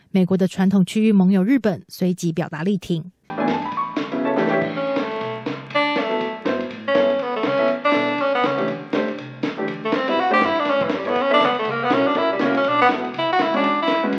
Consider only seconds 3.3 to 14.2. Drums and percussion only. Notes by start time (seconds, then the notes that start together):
3.47 kick, snare, hi-hat pedal, ride
3.62 ride
3.72 kick, ride
3.96 kick, snare, hi-hat pedal, ride
4.12 ride
4.37 snare
4.46 snare, hi-hat pedal
4.61 kick, crash
4.72 kick
4.96 kick, snare, hi-hat pedal, ride
5.11 ride
5.21 kick, ride
5.46 kick, snare, hi-hat pedal, ride
5.70 kick, ride
5.95 kick, snare, hi-hat pedal, ride
6.11 ride
6.21 kick, ride
6.45 kick, snare, hi-hat pedal, ride
6.60 ride
6.70 kick, ride
6.94 kick, snare, hi-hat pedal, ride
7.10 ride
7.19 kick, ride
7.43 kick, snare, hi-hat pedal, ride
7.57 ride
7.68 kick, ride
7.92 kick, snare, hi-hat pedal, ride
8.08 ride
8.18 kick, ride
8.43 kick, snare, hi-hat pedal, ride
8.58 ride
8.68 kick, ride
8.93 kick, snare, hi-hat pedal, ride
9.08 ride
9.18 kick, ride
9.43 kick, snare, hi-hat pedal, ride
9.68 kick, ride
9.92 kick, snare, hi-hat pedal, ride
10.08 ride
10.17 kick
10.41 kick, snare, hi-hat pedal, ride
10.55 ride
10.65 kick, snare, ride
10.81 kick
10.89 kick, snare, hi-hat pedal, ride
11.05 ride
11.15 kick, ride
11.40 kick, snare, hi-hat pedal, ride
11.55 ride
11.65 kick, ride
11.90 kick, snare, hi-hat pedal, ride
12.15 kick, ride
12.39 kick, snare, hi-hat pedal, ride
12.55 ride
12.64 kick, ride
12.89 kick, snare, hi-hat pedal, ride
13.04 ride
13.14 kick, ride
13.39 kick, snare, hi-hat pedal, ride
13.54 ride
13.63 kick, ride
13.87 kick, snare, hi-hat pedal, ride
14.13 kick, ride